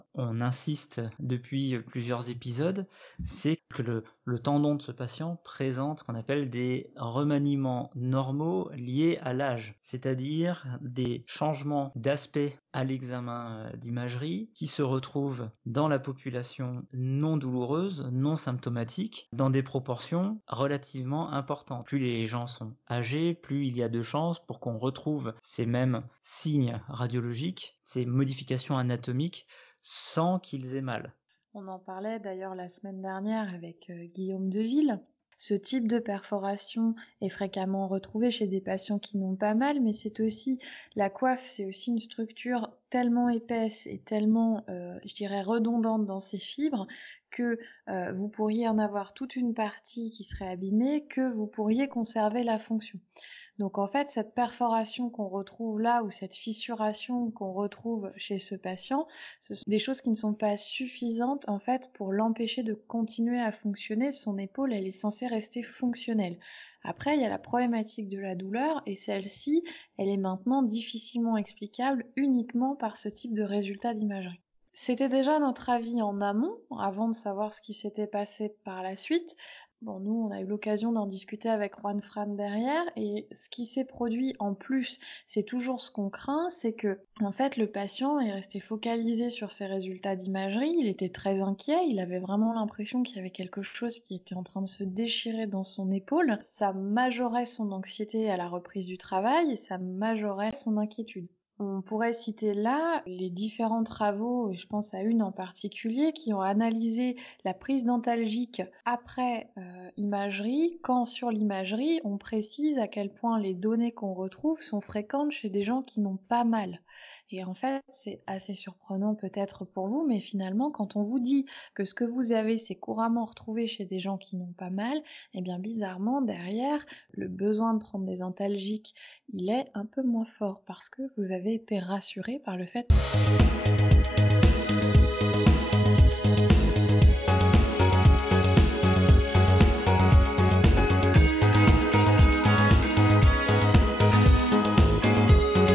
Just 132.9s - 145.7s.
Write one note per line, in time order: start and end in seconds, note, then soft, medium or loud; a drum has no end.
132.90 145.25 G#4 medium
132.90 136.98 B4 medium
132.90 136.98 D#5 medium
132.90 136.98 B5 loud
133.14 133.24 G#2 medium
133.14 closed hi-hat medium
133.27 133.37 G#2 medium
133.27 closed hi-hat medium
133.39 133.50 G#1 medium
133.39 kick loud
133.39 snare loud
133.39 closed hi-hat medium
133.66 133.76 G#2 medium
133.66 closed hi-hat medium
133.78 133.89 G#2 medium
133.78 closed hi-hat medium
133.91 134.02 G#1 medium
133.91 kick loud
133.91 closed hi-hat medium
134.04 closed hi-hat soft
134.17 134.28 G#2 loud
134.17 closed hi-hat medium
134.30 134.40 G#2 medium
134.30 closed hi-hat medium
134.43 134.53 G#1 medium
134.43 kick loud
134.43 snare loud
134.43 closed hi-hat medium
134.69 134.79 G#2 medium
134.69 closed hi-hat medium
134.82 134.92 G#2 medium
134.82 closed hi-hat medium
134.95 135.05 G#1 loud
134.95 kick loud
134.95 closed hi-hat medium
135.21 135.31 G#2 medium
135.21 closed hi-hat medium
135.34 135.44 G#2 loud
135.34 closed hi-hat soft
135.46 135.57 G#1 medium
135.46 kick loud
135.46 snare loud
135.46 closed hi-hat medium
135.60 closed hi-hat soft
135.73 135.83 G#2 medium
135.73 closed hi-hat medium
135.85 135.96 G#2 medium
135.85 closed hi-hat soft
135.98 136.09 G#1 medium
135.98 kick loud
135.98 closed hi-hat medium
136.12 closed hi-hat soft
136.24 136.35 G#2 medium
136.24 closed hi-hat medium
136.37 136.47 G#2 medium
136.37 closed hi-hat medium
136.50 136.71 G#1 loud
136.50 kick loud
136.50 snare loud
136.50 closed hi-hat medium
136.63 closed hi-hat soft
136.76 136.86 G#2 medium
136.76 closed hi-hat medium
136.89 136.99 G#2 medium
136.89 closed hi-hat medium
137.02 137.12 F#1 loud
137.02 141.12 C#5 medium
137.02 141.12 F#5 medium
137.02 141.12 C#6 medium
137.02 kick loud
137.02 closed hi-hat medium
137.28 137.38 F#2 medium
137.28 137.76 G#3 medium
137.28 137.76 C#4 medium
137.28 137.76 F#4 medium
137.28 137.76 G#4 loud
137.28 closed hi-hat medium
137.41 137.51 F#2 loud
137.41 closed hi-hat medium
137.53 137.64 F#1 medium
137.53 kick loud
137.53 snare loud
137.53 closed hi-hat medium
137.79 137.90 F#2 medium
137.79 137.90 G#3 medium
137.79 137.90 C#4 medium
137.79 137.90 F#4 medium
137.79 137.90 A#4 loud
137.79 closed hi-hat medium
137.92 138.03 F#2 medium
137.92 138.28 G#3 medium
137.92 138.28 C#4 medium
137.92 138.28 F#4 medium
137.92 138.28 G#4 loud
137.92 closed hi-hat soft
138.05 138.16 F#1 medium
138.05 kick loud
138.05 closed hi-hat medium
138.19 closed hi-hat soft
138.31 138.41 F#2 loud
138.31 138.80 G#3 medium
138.31 138.80 C#4 medium
138.31 138.80 F#4 medium
138.31 138.80 G#4 loud
138.31 closed hi-hat medium
138.44 138.54 F#2 medium
138.44 closed hi-hat medium
138.57 138.67 F#1 loud
138.57 kick loud
138.57 snare loud
138.57 closed hi-hat medium
138.83 138.93 F#2 medium
138.83 139.32 G#3 medium
138.83 139.32 C#4 medium
138.83 139.32 F#4 medium
138.83 139.32 G#4 medium
138.83 closed hi-hat medium
138.96 139.06 F#2 medium
138.96 closed hi-hat soft
139.09 139.19 F#1 loud
139.09 kick loud
139.09 closed hi-hat medium
139.35 139.45 F#2 medium
139.35 139.83 G#3 medium
139.35 139.83 C#4 medium
139.35 139.83 F#4 medium
139.35 139.83 G#4 loud
139.35 closed hi-hat medium
139.48 139.58 F#2 loud
139.48 closed hi-hat soft
139.60 139.71 F#1 medium
139.60 kick loud
139.60 snare loud
139.60 closed hi-hat medium
139.74 closed hi-hat soft
139.86 139.97 F#2 medium
139.86 139.97 G#3 medium
139.86 139.97 C#4 medium
139.86 139.97 F#4 medium
139.86 139.97 A#4 loud
139.86 closed hi-hat medium
139.99 140.10 F#2 medium
139.99 140.35 G#3 medium
139.99 140.35 C#4 medium
139.99 140.35 F#4 medium
139.99 140.35 G#4 loud
139.99 closed hi-hat soft
140.12 140.22 F#1 medium
140.12 kick loud
140.12 closed hi-hat medium
140.25 closed hi-hat soft
140.38 140.48 F#2 medium
140.38 140.54 G#3 medium
140.38 140.54 C#4 medium
140.38 140.54 F#4 medium
140.38 140.54 G#4 medium
140.38 closed hi-hat medium
140.51 140.61 F#2 medium
140.51 closed hi-hat soft
140.64 140.84 F#1 loud
140.64 kick loud
140.64 snare loud
140.64 closed hi-hat medium
140.77 140.87 G#3 medium
140.77 140.87 C#4 medium
140.77 140.87 F#4 medium
140.77 140.87 G#4 loud
140.77 closed hi-hat soft
140.90 141.00 F#2 medium
140.90 141.14 G#3 medium
140.90 141.14 C#4 medium
140.90 141.14 F#4 medium
140.90 141.14 G#4 medium
140.90 closed hi-hat medium
141.03 141.13 F#2 medium
141.03 closed hi-hat soft
141.15 141.26 G#1 loud
141.15 141.45 D#4 medium
141.15 145.25 B4 medium
141.15 145.25 D#5 medium
141.15 145.25 B5 medium
141.15 kick loud
141.15 closed hi-hat medium
141.42 141.52 G#2 medium
141.42 141.90 G#3 medium
141.42 141.90 B3 medium
141.42 141.90 D#4 medium
141.42 141.90 G#4 loud
141.42 closed hi-hat medium
141.54 141.65 G#2 loud
141.54 141.84 D#4 medium
141.54 closed hi-hat soft
141.67 141.78 G#1 medium
141.67 kick loud
141.67 snare loud
141.67 closed hi-hat medium
141.93 142.04 G#2 medium
141.93 142.04 G#3 medium
141.93 142.04 B3 medium
141.93 142.13 D#4 medium
141.93 142.04 D#4 medium
141.93 142.04 A#4 loud
141.93 closed hi-hat medium
142.06 142.17 G#2 medium
142.06 142.42 G#3 medium
142.06 142.42 B3 medium
142.06 142.42 D#4 medium
142.06 142.42 G#4 medium
142.06 closed hi-hat soft
142.19 142.29 G#1 medium
142.19 142.39 D#4 medium
142.19 kick loud
142.19 closed hi-hat medium
142.32 closed hi-hat soft
142.45 142.55 G#2 loud
142.45 142.94 G#3 medium
142.45 142.94 B3 medium
142.45 142.74 C#4 medium
142.45 142.94 D#4 medium
142.45 142.94 G#4 loud
142.45 closed hi-hat medium
142.58 142.68 G#2 medium
142.58 closed hi-hat soft
142.71 142.81 G#1 loud
142.71 kick loud
142.71 snare loud
142.71 closed hi-hat medium
142.84 143.13 D#4 medium
142.96 143.07 G#2 medium
142.96 143.45 G#3 medium
142.96 143.45 B3 medium
142.96 143.45 D#4 medium
142.96 143.45 G#4 medium
142.96 closed hi-hat medium
143.10 143.20 G#2 medium
143.10 closed hi-hat medium
143.22 143.33 G#1 loud
143.22 143.62 C#4 medium
143.22 kick loud
143.22 closed hi-hat medium
143.48 143.59 G#2 medium
143.48 143.97 G#3 medium
143.48 143.97 B3 medium
143.48 143.97 D#4 medium
143.48 143.97 G#4 loud
143.48 closed hi-hat medium
143.61 143.72 G#2 loud
143.61 closed hi-hat medium
143.74 143.84 G#1 medium
143.74 kick loud
143.74 snare loud
143.74 closed hi-hat medium
143.87 closed hi-hat soft
144.00 144.10 G#2 medium
144.00 144.11 G#3 medium
144.00 144.11 B3 medium
144.00 144.11 D#4 medium
144.00 144.11 A#4 loud
144.00 closed hi-hat medium
144.13 144.23 G#2 loud
144.13 144.49 G#3 medium
144.13 144.49 B3 medium
144.13 144.52 B3 medium
144.13 144.49 D#4 medium
144.13 144.49 G#4 medium
144.13 closed hi-hat soft
144.26 144.36 G#1 medium
144.26 kick loud
144.26 closed hi-hat medium
144.39 closed hi-hat soft
144.52 144.62 G#2 medium
144.52 145.00 G#3 medium
144.52 145.00 B3 medium
144.52 145.00 D#4 medium
144.52 145.00 G#4 loud
144.52 closed hi-hat medium
144.65 144.75 G#2 medium
144.65 closed hi-hat medium
144.78 144.98 G#1 loud
144.78 kick loud
144.78 snare loud
144.78 closed hi-hat medium
144.91 closed hi-hat soft
145.03 145.14 G#2 medium
145.03 145.52 G#3 medium
145.03 145.23 A#3 medium
145.03 145.52 C#4 medium
145.03 145.52 F#4 medium
145.03 145.52 G#4 medium
145.03 closed hi-hat medium
145.17 145.27 G#2 medium
145.17 closed hi-hat medium
145.29 145.40 F#1 loud
145.29 145.74 G#4 medium
145.29 145.58 G#4 loud
145.29 145.74 C#5 medium
145.29 145.74 F#5 medium
145.29 145.74 C#6 medium
145.29 kick loud
145.29 closed hi-hat medium
145.55 145.66 F#2 loud
145.55 145.74 G#3 medium
145.55 145.74 C#4 medium
145.55 145.74 F#4 medium
145.55 145.74 G#4 medium
145.55 closed hi-hat medium
145.68 145.74 F#2 loud
145.68 145.74 G#4 medium
145.68 closed hi-hat medium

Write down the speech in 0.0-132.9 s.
on insiste depuis plusieurs épisodes, c'est que le, tendon de ce patient présente ce qu'on appelle des remaniements normaux liés à l'âge, c'est-à-dire des changements d'aspect à l'examen euh, d'imagerie qui se retrouvent dans la population non douloureuse, non symptomatique, dans des proportions relativement importantes. Plus les gens sont âgés, plus il y a de chances pour qu'on retrouve ces mêmes signes radiologiques, ces modifications anatomiques, sans qu'ils aient mal. On en parlait d'ailleurs la semaine dernière avec euh, Guillaume Deville. Ce type de perforation est fréquemment retrouvé chez des patients qui n'ont pas mal, mais c'est aussi la coiffe, c'est aussi une structure tellement épaisse et tellement, euh, je dirais, redondante dans ses fibres que euh, vous pourriez en avoir toute une partie qui serait abîmée, que vous pourriez conserver la fonction. Donc en fait, cette perforation qu'on retrouve là ou cette fissuration qu'on retrouve chez ce patient, ce sont des choses qui ne sont pas suffisantes en fait pour l'empêcher de continuer à fonctionner. Son épaule, elle est censée rester fonctionnelle. Après, il y a la problématique de la douleur et celle-ci, elle est maintenant difficilement explicable uniquement par ce type de résultat d'imagerie. C'était déjà notre avis en amont, avant de savoir ce qui s'était passé par la suite. Bon, nous, on a eu l'occasion d'en discuter avec Juan Fran derrière, et ce qui s'est produit en plus, c'est toujours ce qu'on craint, c'est que, en fait, le patient est resté focalisé sur ses résultats d'imagerie, il était très inquiet, il avait vraiment l'impression qu'il y avait quelque chose qui était en train de se déchirer dans son épaule. Ça majorait son anxiété à la reprise du travail, et ça majorait son inquiétude. On pourrait citer là les différents travaux, et je pense à une en particulier, qui ont analysé la prise dentalgique après euh, imagerie, quand sur l'imagerie, on précise à quel point les données qu'on retrouve sont fréquentes chez des gens qui n'ont pas mal. Et en fait, c'est assez surprenant peut-être pour vous, mais finalement, quand on vous dit que ce que vous avez, c'est couramment retrouvé chez des gens qui n'ont pas mal, eh bien bizarrement, derrière, le besoin de prendre des antalgiques, il est un peu moins fort parce que vous avez été rassuré par le fait